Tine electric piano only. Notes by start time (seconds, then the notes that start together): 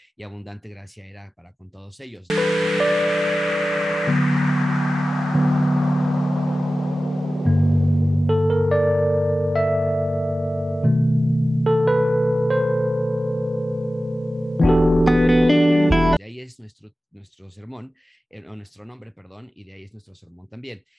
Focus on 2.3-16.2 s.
Already playing: E3 G3 D4 A4
2.38 B4
2.80 D5
4.07 D3 F#3 B3
5.34 D3 F#3 B3
7.45 G2 D3 A#3
8.29 A4
8.50 A#4
8.71 D5
9.56 E5
10.83 B2 D#3 A3
11.66 A4
11.88 B4
12.51 C5
14.59 E3 B3 D4
14.65 F#4 G4 A4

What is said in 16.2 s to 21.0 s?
De ahí es nuestro, nuestro sermón, o nuestro nombre, perdón, y de ahí es nuestro sermón también.